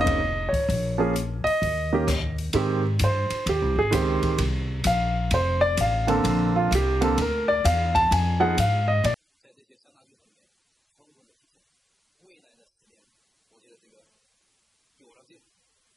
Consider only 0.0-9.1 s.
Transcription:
0.00 0.48 F1 medium
0.00 0.18 C#3 medium
0.00 0.18 A#3 medium
0.00 0.19 C4 medium
0.00 0.19 D#4 medium
0.00 0.51 D#5 loud
0.06 kick medium
0.06 ride medium
0.49 1.08 C#5 medium
0.53 muted upright bass stroke soft
0.53 kick soft
0.53 open hi-hat soft
0.68 1.41 A#1 medium
0.68 kick soft
0.68 open hi-hat soft
0.98 1.12 F3 medium
0.98 1.12 A#3 medium
0.98 1.13 C#4 medium
0.98 1.13 G#4 medium
1.16 closed hi-hat soft
1.44 2.33 D#5 medium
1.44 muted upright bass stroke soft
1.44 open hi-hat soft
1.62 2.50 D#2 medium
1.62 kick soft
1.62 open hi-hat soft
1.92 2.06 D#3 medium
1.92 2.06 A#3 medium
1.92 2.06 C#4 medium
1.92 2.07 G4 medium
2.07 kick medium
2.07 cross-stick medium
2.07 closed hi-hat soft
2.07 crash medium
2.38 open hi-hat soft
2.53 2.98 G#2 medium
2.53 2.81 D#3 medium
2.53 2.81 G#3 medium
2.53 2.81 C4 medium
2.53 2.81 G4 medium
2.53 kick soft
2.53 ride medium
2.99 3.28 G2 medium
2.99 kick soft
2.99 hi-hat pedal medium
2.99 ride medium
3.04 3.45 C5 medium
3.30 muted upright bass stroke soft
3.30 ride soft
3.46 3.62 D#2 medium
3.46 3.77 G4 medium
3.46 kick soft
3.46 ride medium
3.62 3.75 C2 medium
3.75 3.90 G#1 medium
3.75 3.93 G#4 medium
3.91 4.21 C#2 medium
3.91 4.38 D#3 medium
3.91 4.38 G#3 medium
3.91 4.39 C4 medium
3.91 4.39 G4 medium
3.91 4.37 C5 medium
3.91 kick soft
3.91 hi-hat pedal medium
3.91 ride medium
4.22 muted upright bass stroke soft
4.22 kick medium
4.22 ride soft
4.38 4.84 C2 medium
4.38 kick soft
4.38 ride medium
4.84 5.30 A#1 medium
4.84 5.29 F5 medium
4.84 kick soft
4.84 hi-hat pedal medium
4.84 ride medium
5.31 5.76 F1 medium
5.31 5.62 C5 medium
5.31 kick soft
5.31 ride medium
5.61 5.77 D5 loud
5.77 6.23 A1 medium
5.77 6.23 F5 medium
5.77 kick soft
5.77 hi-hat pedal medium
5.77 ride medium
6.07 6.67 D3 medium
6.07 6.67 A#3 medium
6.07 6.68 C4 medium
6.07 6.68 A4 medium
6.07 ride soft
6.24 6.69 A#1 medium
6.24 kick soft
6.24 ride medium
6.56 6.71 F4 medium
6.71 7.16 C2 medium
6.71 kick soft
6.71 hi-hat pedal medium
6.71 ride medium
6.75 7.03 G4 medium
7.01 7.15 D3 medium
7.01 7.16 A#3 medium
7.01 7.16 C4 medium
7.01 7.16 A4 medium
7.01 ride soft
7.18 7.62 D2 medium
7.18 7.49 A#4 medium
7.18 kick soft
7.18 ride medium
7.48 7.63 D5 medium
7.64 8.09 E2 medium
7.64 7.94 F5 medium
7.64 kick soft
7.64 hi-hat pedal medium
7.64 ride medium
7.95 8.10 A5 loud
7.95 kick soft
7.95 ride soft
8.11 8.56 F2 medium
8.11 8.41 G#5 medium
8.11 kick soft
8.11 ride medium
8.40 8.55 F3 medium
8.40 8.55 B3 medium
8.40 8.55 D#4 medium
8.40 8.56 G#4 medium
8.40 8.56 F#5 medium
8.57 9.02 G#2 medium
8.57 8.88 F5 medium
8.57 kick soft
8.57 hi-hat pedal medium
8.57 ride medium
8.88 9.03 D#5 medium
9.03 9.14 A#2 medium
9.03 9.14 D5 medium
9.03 kick soft
9.03 ride medium

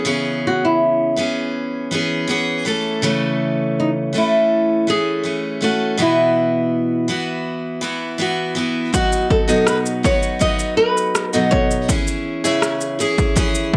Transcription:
0.00 0.47 G#4 medium
0.05 1.17 C#3 medium
0.05 1.16 E3 medium
0.05 1.16 B3 medium
0.05 1.18 C#4 medium
0.05 1.18 G#4 medium
0.47 0.64 F#4 medium
0.65 1.33 E4 medium
1.16 1.91 E3 soft
1.16 1.91 B3 medium
1.16 1.93 C#4 medium
1.16 1.92 G#4 medium
1.91 2.26 E3 medium
1.91 2.28 B3 medium
1.91 2.29 C#4 medium
1.91 2.29 G#4 medium
2.27 2.64 E3 medium
2.27 2.66 B3 medium
2.27 2.66 C#4 medium
2.27 2.67 G#4 medium
2.65 3.02 E3 medium
2.65 3.03 A3 medium
2.65 3.03 C#4 medium
2.65 3.03 A4 medium
3.02 4.13 C#3 medium
3.02 4.12 E3 medium
3.02 4.13 A3 medium
3.02 4.14 C#4 medium
3.02 4.14 A4 medium
3.80 3.89 D#4 medium
4.13 4.87 E3 soft
4.13 4.87 A3 medium
4.13 4.87 C#4 medium
4.13 4.89 A4 medium
4.18 4.92 E4 medium
4.87 5.22 E3 soft
4.87 5.24 A3 medium
4.87 5.24 C#4 medium
4.87 5.59 G#4 medium
5.24 5.59 E3 medium
5.24 5.61 A3 soft
5.24 5.62 C#4 medium
5.61 5.97 E3 medium
5.61 5.98 A3 medium
5.61 5.99 C#4 medium
5.61 5.97 F#4 medium
5.61 5.99 A4 medium
5.97 7.09 B2 medium
5.97 7.07 E3 medium
5.97 7.09 B3 medium
5.97 7.09 E4 medium
5.97 7.10 F#4 medium
6.02 8.18 E4 medium
7.08 7.80 E3 medium
7.08 7.82 B3 medium
7.08 7.81 E4 medium
7.08 7.83 F#4 medium
7.81 8.17 E3 medium
7.81 8.18 B3 medium
7.81 8.19 E4 medium
7.81 8.20 F#4 medium
8.18 8.54 E3 medium
8.18 8.55 B3 medium
8.18 8.56 E4 medium
8.18 8.57 F#4 medium
8.55 8.92 E3 medium
8.55 8.92 B3 medium
8.55 8.94 E4 medium
8.55 8.94 F#4 medium
8.93 9.48 F#3 soft
8.93 9.47 B3 medium
8.93 9.47 D#4 medium
8.93 9.30 F#4 medium
8.93 9.46 F#4 medium
8.93 kick medium
8.93 shaker medium
9.12 shaker soft
9.30 9.68 A4 medium
9.30 kick medium
9.48 10.05 B2 soft
9.48 10.02 F#3 medium
9.48 10.03 B3 medium
9.48 10.04 D#4 medium
9.48 10.04 F#4 medium
9.48 shaker soft
9.67 9.78 B4 medium
9.67 cross-stick loud
9.67 shaker medium
9.86 shaker soft
10.03 10.38 F#3 soft
10.03 10.39 B3 soft
10.03 10.40 D#4 medium
10.03 10.41 F#4 medium
10.03 10.41 C#5 medium
10.03 kick medium
10.03 shaker soft
10.23 shaker soft
10.39 11.33 F#3 soft
10.39 11.33 B3 medium
10.39 11.33 D#4 medium
10.39 11.32 F#4 medium
10.39 10.76 D#5 loud
10.39 kick medium
10.39 shaker medium
10.59 shaker medium
10.77 11.34 B4 medium
10.97 cross-stick soft
10.97 shaker soft
11.15 cross-stick loud
11.15 shaker medium
11.33 11.90 B2 medium
11.33 11.88 F#3 medium
11.33 11.89 B3 medium
11.33 11.89 D#4 medium
11.33 11.89 F#4 medium
11.33 11.51 A4 medium
11.33 shaker soft
11.51 13.04 C#5 loud
11.51 kick medium
11.71 shaker soft
11.88 12.44 E3 medium
11.88 12.44 C#4 medium
11.88 12.44 E4 medium
11.88 12.43 G#4 medium
11.88 kick medium
11.88 shaker medium
12.07 shaker medium
12.44 13.01 C#3 medium
12.44 12.98 E3 medium
12.44 12.99 C#4 medium
12.44 12.99 E4 medium
12.44 13.00 G#4 medium
12.44 shaker soft
12.62 cross-stick loud
12.62 shaker medium
12.81 shaker soft
12.99 13.34 E3 medium
12.99 13.35 C#4 medium
12.99 13.37 E4 medium
12.99 13.36 G#4 medium
12.99 13.38 G#4 medium
12.99 shaker soft
13.18 kick medium
13.18 shaker soft
13.36 13.77 E3 medium
13.36 13.77 C#4 medium
13.36 13.77 E4 medium
13.36 13.77 G#4 medium
13.36 kick medium
13.36 shaker medium
13.55 shaker medium

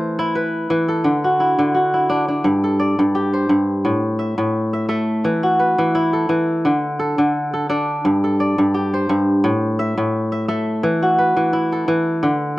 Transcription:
0.00 0.69 E3 medium
0.00 1.29 A3 medium
0.00 0.80 A4 medium
0.00 0.41 C5 medium
0.19 1.40 E4 medium
0.35 1.58 B4 medium
0.70 1.10 E3 medium
0.88 2.20 A4 medium
1.04 1.57 D3 medium
1.24 1.74 F#4 medium
1.40 1.93 E4 medium
1.59 2.50 D3 medium
1.75 2.50 F#4 medium
1.94 3.50 E4 medium
2.09 2.28 D4 medium
2.28 3.96 D4 medium
2.44 2.98 G2 medium
2.64 3.95 A4 medium
2.80 3.90 D5 medium
2.99 3.48 G2 medium
3.15 4.56 G4 medium
3.33 4.52 C5 medium
3.49 3.90 G2 medium
3.85 4.37 A2 medium
4.19 4.73 E5 medium
4.38 5.30 A2 medium
4.73 4.88 E5 medium
4.89 6.88 A3 medium
4.89 5.92 E5 medium
5.24 5.77 E3 medium
5.43 6.89 F#4 medium
5.59 6.82 B4 medium
5.78 6.28 E3 medium
5.95 7.52 E4 medium
6.13 6.99 A4 medium
6.29 6.69 E3 medium
6.65 7.17 D3 medium
6.99 7.53 A4 medium
7.18 8.09 D3 medium
7.54 7.69 A4 medium
7.69 9.37 D4 medium
7.69 8.23 A4 medium
8.05 8.57 G2 medium
8.24 9.56 A4 medium
8.40 9.51 D5 medium
8.58 9.08 G2 medium
8.74 10.16 G4 medium
8.94 10.12 C5 medium
9.09 9.49 G2 medium
9.44 9.96 A2 medium
9.79 10.32 E5 medium
9.98 10.88 A2 medium
10.32 10.48 E5 medium
10.48 12.48 A3 medium
10.48 11.52 E5 medium
10.83 11.35 E3 medium
11.02 12.49 F#4 medium
11.18 12.41 B4 medium
11.37 11.87 E3 medium
11.53 12.58 E4 medium
11.72 12.57 A4 medium
11.88 12.28 E3 medium
12.23 12.58 D3 medium

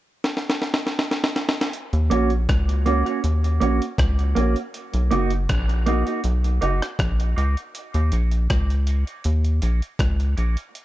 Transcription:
0.24 snare medium
0.37 snare medium
0.50 snare medium
0.62 snare medium
0.74 snare medium
0.87 snare medium
0.99 snare medium
1.11 snare medium
1.24 snare medium
1.36 snare medium
1.49 snare medium
1.61 snare medium
1.73 closed hi-hat medium
1.93 2.10 D#2 medium
1.93 closed hi-hat medium
2.10 2.47 A#1 medium
2.10 2.29 A#3 medium
2.10 2.30 C#4 medium
2.10 2.30 F#4 medium
2.10 closed hi-hat medium
2.30 closed hi-hat soft
2.49 3.03 C#2 medium
2.49 kick loud
2.49 cross-stick loud
2.49 closed hi-hat medium
2.69 closed hi-hat soft
2.86 3.05 A#3 medium
2.86 3.05 C#4 medium
2.86 3.04 F#4 medium
2.86 closed hi-hat medium
3.05 3.20 A#3 soft
3.05 3.19 C#4 medium
3.05 3.19 F#4 medium
3.05 closed hi-hat soft
3.24 3.60 D#2 medium
3.24 closed hi-hat medium
3.44 closed hi-hat medium
3.60 3.80 A#1 medium
3.60 3.79 A#3 medium
3.60 3.80 C#4 medium
3.60 3.80 F#4 medium
3.60 closed hi-hat medium
3.82 closed hi-hat medium
3.98 4.34 C#2 loud
3.98 kick loud
3.98 cross-stick loud
3.98 closed hi-hat medium
4.19 closed hi-hat soft
4.35 4.55 A#1 medium
4.35 4.54 A#3 medium
4.35 4.55 C#4 medium
4.35 4.55 F#4 medium
4.35 closed hi-hat medium
4.56 closed hi-hat soft
4.74 closed hi-hat medium
4.94 5.11 B1 medium
4.94 closed hi-hat medium
5.11 5.48 F#1 medium
5.11 5.30 A#3 medium
5.11 5.30 D#4 medium
5.11 5.30 F#4 medium
5.11 closed hi-hat medium
5.30 closed hi-hat soft
5.49 6.04 A#1 loud
5.49 kick loud
5.49 cross-stick loud
5.49 closed hi-hat medium
5.69 closed hi-hat soft
5.86 6.05 A#3 medium
5.86 6.05 D#4 medium
5.86 6.05 F#4 medium
5.86 closed hi-hat medium
6.06 6.20 A#3 soft
6.06 6.20 D#4 medium
6.06 6.19 F#4 medium
6.06 closed hi-hat soft
6.24 6.60 B1 loud
6.24 closed hi-hat medium
6.44 closed hi-hat soft
6.61 6.81 F#1 medium
6.61 6.80 A#3 medium
6.61 6.80 D#4 medium
6.61 6.81 F#4 medium
6.61 closed hi-hat medium
6.82 cross-stick medium
6.82 closed hi-hat medium
6.99 7.35 A#1 medium
6.99 kick loud
6.99 cross-stick loud
6.99 closed hi-hat medium
7.20 closed hi-hat soft
7.36 7.56 C#2 medium
7.36 7.55 A#3 medium
7.36 7.56 D#4 medium
7.36 7.56 F#4 loud
7.36 closed hi-hat medium
7.57 closed hi-hat soft
7.75 closed hi-hat medium
7.94 8.11 D#2 loud
7.94 closed hi-hat medium
8.12 8.48 A#1 medium
8.12 8.30 A#3 medium
8.12 8.31 C#4 medium
8.12 8.31 F#4 medium
8.12 closed hi-hat medium
8.31 closed hi-hat soft
8.50 9.04 C#2 medium
8.50 kick loud
8.50 cross-stick loud
8.50 closed hi-hat medium
8.70 closed hi-hat medium
8.87 9.05 A#3 medium
8.87 9.06 C#4 medium
8.87 9.06 F#4 medium
8.87 closed hi-hat medium
9.07 9.21 A#3 medium
9.07 9.20 C#4 medium
9.07 9.20 F#4 medium
9.07 closed hi-hat soft
9.24 9.61 D#2 medium
9.24 closed hi-hat medium
9.45 closed hi-hat medium
9.62 9.81 A#1 medium
9.62 9.81 A#3 medium
9.62 9.81 C#4 medium
9.62 9.81 F#4 medium
9.62 closed hi-hat medium
9.82 closed hi-hat medium
9.99 10.35 C#2 loud
9.99 kick loud
9.99 cross-stick loud
9.99 closed hi-hat medium
10.20 closed hi-hat soft
10.37 10.56 A#1 medium
10.37 10.56 A#3 medium
10.37 10.56 C#4 medium
10.37 10.56 F#4 medium
10.37 closed hi-hat medium
10.57 closed hi-hat soft
10.75 closed hi-hat medium

